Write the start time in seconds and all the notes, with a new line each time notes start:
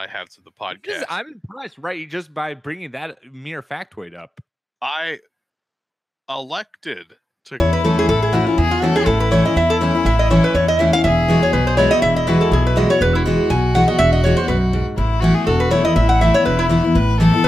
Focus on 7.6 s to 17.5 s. Already playing: E4
7.60 E2 C#5
7.73 B4
7.84 E3 A3 C#4 E4 A4
7.99 G#4
8.09 A1 A2 A4
8.22 G#4
8.33 E3 A3 C#4 E4 F#4
8.46 C#4 E4 F4
8.58 E2 E4 G#4
8.71 F4
8.78 G#4
8.82 E3 A3 C#4 E4 F#4 A4
8.96 C#4 E4 G#4
9.06 A1 A2 E4 A4
9.20 B4
9.31 E3 A3 C#4 E4 C#5
9.45 C#4 E4 D#5
9.56 E2 E5
9.70 A4
9.81 E3 A3 C#4 E4
9.95 C#4 E4
10.05 A1 A2 E5
10.19 D#5
10.30 E3 A3 C#4 E4 C#5
10.44 B4
10.54 E2 C#5
10.68 D#5
10.79 E3 A3 C#4 E4 E5
10.93 C#4 E4 F5
11.04 E1 E2 G#4 E5
11.28 E3 G#3 B3 F#4
11.42 B3 F#4 C#5
11.53 B1 B2 B4
11.67 C5
11.77 E3 G#3 B3 E4 F#4 C#5
11.91 B3 F#4 D#5
12.02 E1 E2 E5
12.16 D#5
12.27 E3 G#3 B3 F#4 B4
12.41 A4
12.51 B1 B2 G#4
12.67 B4
12.76 E3 G#3 B3 F#4 D#5
12.90 B3 F#4 C#5
13.00 E1 E2 F#4 B4
13.15 E4
13.26 E3 G#3 B3 F#4
13.50 B1 B2 G#5
13.75 E3 G#3 B3 F#4 F#5
13.88 B3 F#4 D#5
13.99 E1 E2 E5
14.13 D#5
14.24 E3 G#3 B3 F#4 C#5
14.37 B3 F#4 C5
14.48 B1 F#2 B4
14.73 G#2
14.97 A1 A2 E4
15.20 E3 A3 B3 E4 F#4
15.34 G#4
15.46 E1 E2 F#4 A4
15.60 B4
15.71 E3 A3 B3 E4 C#5
15.85 B3 E4 D#5
15.96 A1 A2 E5
16.09 F#5
16.21 E3 A3 B3 E4 E5
16.34 E4 C#5
16.45 E1 E2 B4
16.59 E4
16.69 E3 A3 B3 E4
16.84 B3 E4
16.95 A1 A2 B4
17.19 E3 A3 B3 E4 A4
17.34 B3 E4
17.44 E1 E2 B4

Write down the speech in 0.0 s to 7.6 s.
I have to the podcast. I'm impressed, right? Just by bringing that mere factoid up. I elected to